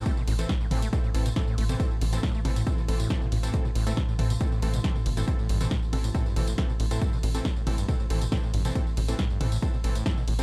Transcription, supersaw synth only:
X:1
M:4/4
L:1/16
Q:1/4=138
K:Am
V:1 name="Supersaw synth"
[E,CA] z2 [E,CA] z2 [E,CA] z [E,CA] z [E,CA] z [E,CA] z2 [E,CA] | [E,CA] z2 [E,CA] z2 [E,CA] z [E,CA] z [E,CA] z [E,CA] z2 [E,CA] | [E,CA] z2 [E,CA] z2 [E,CA] z [E,CA] z [E,CA] z [E,CA] z2 [E,CA] | [E,CA] z2 [E,CA] z2 [E,CA] z [E,CA] z [E,CA] z [E,CA] z2 [E,CA] |
[E,CA] z2 [E,CA] z2 [E,CA] z [E,CA] z [E,CA] z [E,CA] z2 [E,CA] | [E,CA] z2 [E,CA] z2 [E,CA] z [E,CA] z [E,CA] z [E,CA] z2 [E,CA] |]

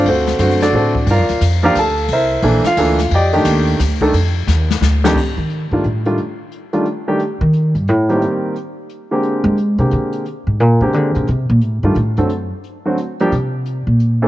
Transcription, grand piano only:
X:1
M:3/4
L:1/8
Q:"Swing" 1/4=176
K:Fmix
V:1 name="Grand piano"
[C^FAc]3 [DFAd]3 | [FBdf]2 z [FBdf] [Aa]2 | [=EBc=e]3 [Ff]3 | [Gdeg]2 z4 |
z6 | z6 | z6 | z6 |
z6 | z6 | z6 | z6 |
z6 | z6 |]
V:2 name="Grand piano"
z2 [D,A,C^F] z [D,A,CA] z | z3 [F,B,DG] z2 | z2 [=E,B,DA] z [E,B,DA] z | z [E,A,DG]3 z [E,A,DA] |
z4 z [F,,E,A,DG] | z3 [E,G,A,DF] z [E,G,A,DF] | z3 [E,G,A,DF] z [E,G,A,DG] | z4 z [E,G,B,CG]- |
[E,G,B,CG]2 z3 [D,_A,B,CG]- | [D,_A,B,CG]2 z [D,A,B,CG]3 | z3 [D,_A,B,CG]3 | z3 [E,G,A,DF] z [D,_G,A,CA] |
z3 [D,^F,A,C^F] z [=F,G,B,DG] | z4 z [=E,B,CDA] |]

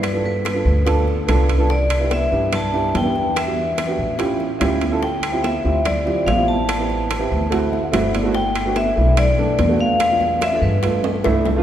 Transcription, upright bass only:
X:1
M:4/4
L:1/8
Q:1/4=144
K:Gmix
V:1 name="Upright bass" clef=bass
G,,3 D,,3 C,,2- | C,,3 G,,3 E,,2- | E,,3 A,,,3 D,,2- | D,,3 D,,3 A,,,2- |
A,,,3 D,,3 G,,,2- | G,,,3 B,,,3 E,,2- | E,,3 G,,3 C,,2 |]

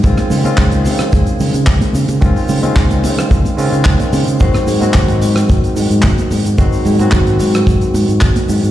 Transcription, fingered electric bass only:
X:1
M:4/4
L:1/16
Q:1/4=110
K:Abmix
V:1 name="Fingered electric bass" clef=bass
D,, z D, z D,,2 D, z D,, z D, D, D,, z D, D, | D,, z D, z D,,2 D, z D,, z D, D, D,, z D, D, | A,,, z A,, z A,,,2 A,, z A,,, z A,, A,, A,,, z A,, A,, | A,,, z A,, z A,,,2 A,, z A,,, z A,, A,, A,,, z A,, A,, |]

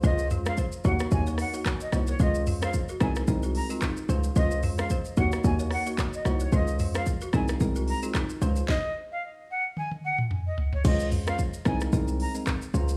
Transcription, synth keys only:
X:1
M:4/4
L:1/16
Q:"Swing 16ths" 1/4=111
K:Db
V:1 name="Synth keys"
[A,DFc]3 [A,DFc] z2 [B,EGd]2 [B,EGd]3 [B,EGd] z2 [B,EGd]2 | [A,DFc]3 [A,DFc] z2 [A,CEB]2 [A,CEB]3 [A,CEB] z2 [A,DFc]2 | [A,DFc]3 [A,DFc] z2 [B,EGd]2 [B,EGd]3 [B,EGd] z2 [B,EGd]2 | [A,DFc]3 [A,DFc] z2 [A,CEB]2 [A,CEB]3 [A,CEB] z2 [A,DFc]2 |
z16 | [A,DFc]3 [A,DFc] z2 [A,CEB]2 [A,CEB]3 [A,CEB] z2 [A,DFc]2 |]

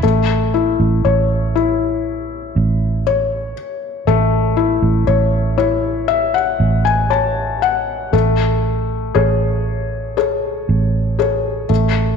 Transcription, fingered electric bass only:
X:1
M:4/4
L:1/16
Q:1/4=59
K:A
V:1 name="Fingered electric bass" clef=bass
A,,,3 A,,, A,,,6 A,,,4 z2 | A,,,3 A,,, A,,,6 A,,,6 | A,,,4 A,,,6 A,,,4 A,,,2 |]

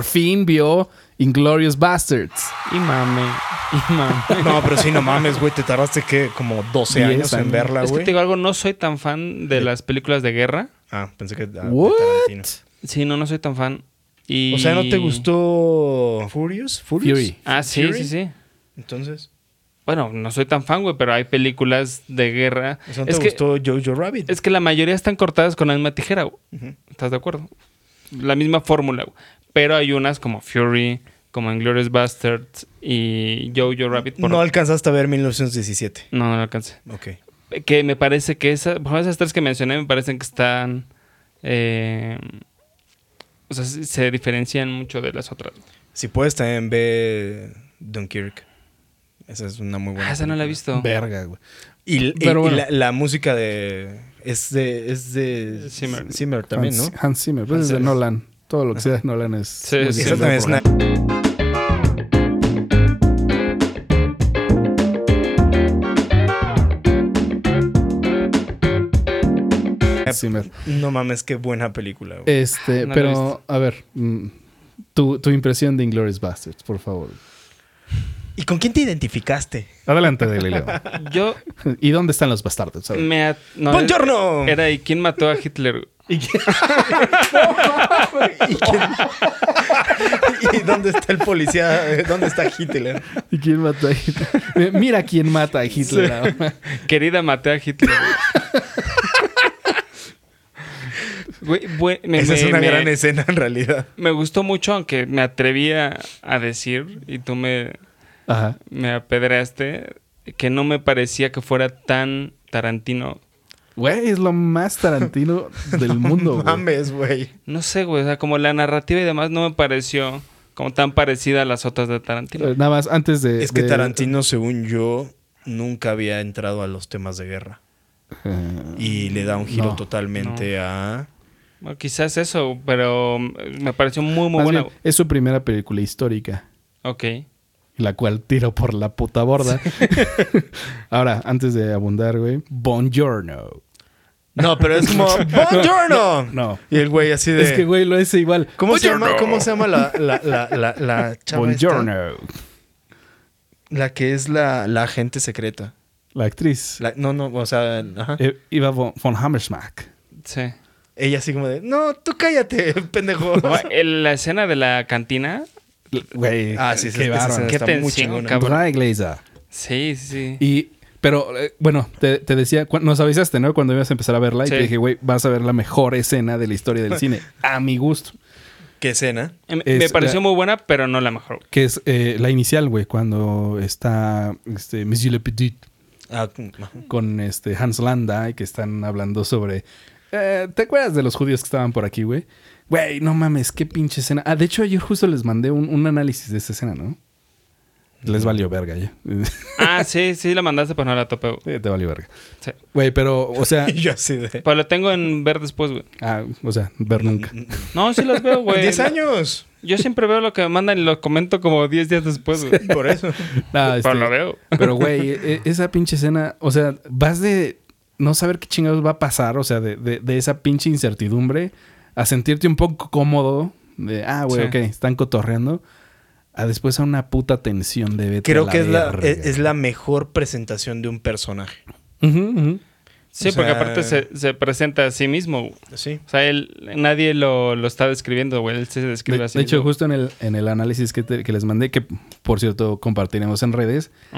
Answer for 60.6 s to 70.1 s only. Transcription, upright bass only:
X:1
M:4/4
L:1/16
Q:1/4=102
K:Bbmix
V:1 name="Upright bass" clef=bass
B,,,3 z2 D,, z F,, B,,, z B,, z B,,, z A,,, z | B,,,2 z4 D,, z B,,, z B,, z4 z | E,,3 z2 G,, z B,, E,, z E, z E,, z _D,, z | E,,2 z4 G,, z E,, z E, z4 z |]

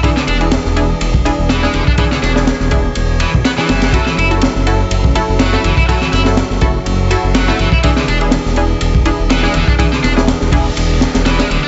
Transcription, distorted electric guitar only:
X:1
M:4/4
L:1/16
Q:"Swing 16ths" 1/4=123
K:Emix
V:1 name="Distorted electric guitar" clef=bass
E, D, D z8 z E, G, D, D | E, D, D z6 z E, z B, E, E, E, | F, E, E z8 z F, A, E, E | F, E, E z8 z F, A, E, E |
E, D, D z8 z E, G, D, D | E, D, D z8 z E, G, D, D |]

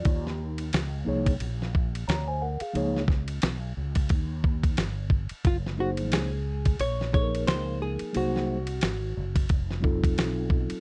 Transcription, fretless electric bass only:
X:1
M:4/4
L:1/16
Q:"Swing 16ths" 1/4=89
K:Gblyd
V:1 name="Fretless electric bass" clef=bass
E,,4 D,,2 C,,2 B,,,4 =D,,3 z | D,,4 _C,,2 D,,2 E,,4 =G,,,3 z | G,,,4 D,,4 B,,,4 D,,3 z | C,,4 A,,,2 G,,,2 F,,,4 _C,,3 z |]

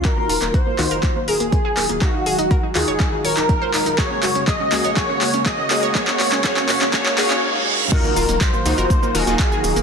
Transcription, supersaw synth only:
X:1
M:4/4
L:1/16
Q:1/4=122
K:Ebdor
V:1 name="Supersaw synth"
[E,EFG]6 [E,EFG]8- [E,EFG]2 | [E,EGf]6 [E,EFG]8- [E,EFG]2 | [B,GA]6 [B,GA]2 [B,GA]6 [B,GA]2 | [B,GA]4 [B,GA]4 [B,GA]2 [B,GA]2 z4 |
[E,EFG]6 [E,EFG]4 [E,EFG] [E,EFG] F4 |]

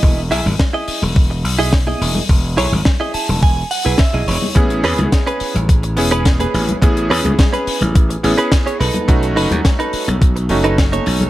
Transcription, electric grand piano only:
X:1
M:4/4
L:1/8
Q:1/4=106
K:E
V:1 name="Electric grand piano"
z8 | z8 | [B,CEG]4- [B,CEG] [B,CEG]3 | [B,CEG]4- [B,CEG] [B,CEG]2 z |
[A,CDF]4- [A,CDF] [A,CDF]3 |]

